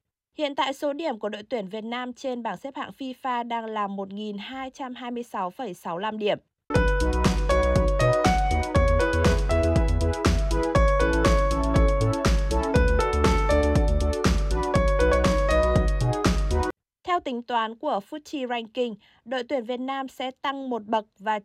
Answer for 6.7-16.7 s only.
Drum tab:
HH |xxxxxxxxxxxxxxxx|xxxxxxxxxxxxxxxx|xxxxxxxxxxxxxxxx|xxxxxxxxxxxxxxxx|
SD |----o-------o---|----o-------o---|----o-------o---|----o-------o---|
BD |o---o---o---o---|o---o---o---o---|o---o---o---o---|o---o---o---o---|

HH |xxxxxxxxxxxxxxxx|
SD |----o-------o---|
BD |o---o---o---o---|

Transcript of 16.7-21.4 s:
Theo tính toán của FTSE Ranking, đội tuyển Việt Nam sẽ tăng một bậc và